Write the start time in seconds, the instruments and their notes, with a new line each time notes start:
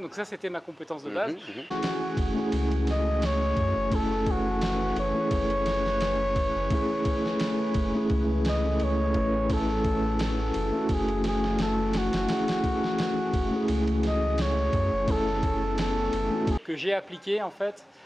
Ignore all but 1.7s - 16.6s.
Already playing: ambient pad E3 A3 F#4 G#5, tine electric piano A3 C#4 E4 G#4, muted trumpet F#4
1.83 snare, ride
2.17 sub bass F#1, kick, ride
2.35 tine electric piano A3 C#4 E4
2.39 tine electric piano G#4
2.52 sub bass C#2, ride
2.72 ride
2.87 muted trumpet D#5, snare, ride
3.22 muted trumpet C#5, snare, ride
3.57 sub bass F#2, kick, ride
3.76 sub bass F#1
3.90 tine electric piano A3 C#4 E4, ambient pad B4, kick, ride
3.95 tine electric piano A4, muted trumpet A4
4.27 kick, ride
4.31 muted trumpet F#4
4.61 snare, ride
4.96 sub bass F#1, muted trumpet C#5, ride
5.14 tine electric piano A3 C#4 E4
5.19 tine electric piano G#4
5.31 sub bass F#1, kick, ride
5.50 ride
5.66 snare, ride
5.86 snare
6.01 snare, ride
6.36 kick, ride
6.55 sub bass F#1
6.70 tine electric piano A3 C#4 E4, kick, ride
6.75 tine electric piano G#4
7.05 kick, ride
7.26 snare
7.40 snare, ride
7.74 sub bass F#1, kick, ride
7.95 tine electric piano A3 C#4 E4 G#4
8.10 sub bass C#2, kick, ride
8.45 snare, ride
8.49 muted trumpet D#5
8.64 tine electric piano A3 C#4 E4 A4
8.80 sub bass C#2, ride
8.84 muted trumpet C#5
9.14 sub bass A1, tine electric piano A3 C#4 E4 B4, kick, ride
9.49 tine electric piano A3 C#4 E4, ambient pad F#4, kick, ride
9.53 muted trumpet A4, tine electric piano A4
9.84 kick, ride
10.19 snare, ride
10.23 muted trumpet A4
10.54 sub bass F#1, ride
10.73 tine electric piano A3 C#4 E4
10.77 tine electric piano F#4
10.89 sub bass F#1, kick, ride
10.93 muted trumpet G#4
11.08 ride
11.24 muted trumpet G#4, snare, ride
11.44 snare
11.59 muted trumpet A4, snare, ride
11.93 muted trumpet F#4, snare, ride
12.13 sub bass F#1, snare, ride
12.27 tine electric piano A3 C#4 E4, snare, ride
12.32 tine electric piano G#4
12.48 snare, ride
12.64 kick, ride
12.84 snare
12.99 snare, ride
13.34 sub bass F#1, kick, ride
13.51 tine electric piano A3 C#4 E4
13.56 tine electric piano G#4
13.68 sub bass C#2, ride
13.87 ride
14.03 muted trumpet D#5, snare, ride
14.38 muted trumpet C#5, snare, ride
14.73 sub bass F#2, kick, ride
14.93 sub bass F#1
15.07 tine electric piano A3 C#4 E4, ambient pad B3, kick, ride
15.11 muted trumpet A4, tine electric piano A4
15.43 kick, ride
15.78 muted trumpet A4, snare, ride
16.13 sub bass F#1, ride
16.31 tine electric piano A3 C#4 E4
16.35 tine electric piano F#4
16.47 sub bass F#1, muted trumpet G#4, kick, ride